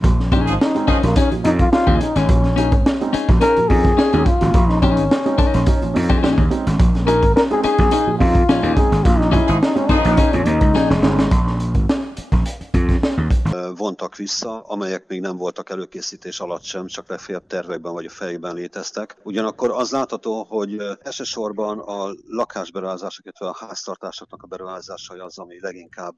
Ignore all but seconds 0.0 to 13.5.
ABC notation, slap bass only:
X:1
M:4/4
L:1/16
Q:1/4=106
K:Bbm
V:1 name="Slap bass" clef=bass
B,,,3 A,,, z3 B,,, z2 F,,2 z E,, z A,,, | B,,,3 A,,, z3 B,,, z2 F,,2 z E,, z A,,, | B,,,3 A,,, z3 B,,, z2 F,,2 z E,, z A,,, | B,,,3 A,,, z3 B,,, z2 F,,2 z E,, z A,,, |
B,,,3 A,,, z3 B,,, z F,, E,, D,, z F,,, =G,,, A,,, | B,,,3 A,,, z3 B,,, z2 F,,2 z E,, z A,,, |]